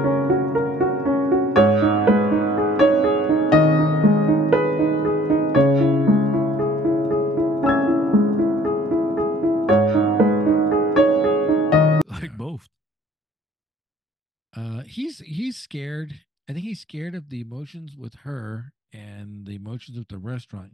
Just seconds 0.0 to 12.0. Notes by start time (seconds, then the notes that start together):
Already playing: C#3 C#4 F#4 A#4 C#5
0.04 C#4
0.30 F#4
0.55 A#4
0.81 F#4
1.05 C#4
1.32 F#4
1.56 G#2 C#5
1.82 D#4
2.07 G#3 B4
2.31 D#4
2.58 G#4
2.79 D#4 C#5
3.04 G#4
3.29 D#4
3.52 D#3 D#5
3.79 D#4
4.04 G#3
4.28 D#4
4.53 G#4 B4
4.79 D#4
5.05 G#4
5.30 D#4
5.55 C#3 C#5
5.80 E4
6.07 G#3
6.34 E4
6.59 G#4
6.85 E4
7.11 G#4
7.37 E4
7.63 C#4 G#5 E6
7.69 G#6
7.87 E4
8.13 G#3
8.39 E4
8.65 G#4
8.91 E4
9.17 G#4
9.43 E4
9.69 G#2 C#5
9.94 D#4
10.20 G#3 B4
10.46 D#4
10.71 G#4
10.96 D#4 C#5
11.24 G#4
11.48 D#4
11.72 D#3 D#5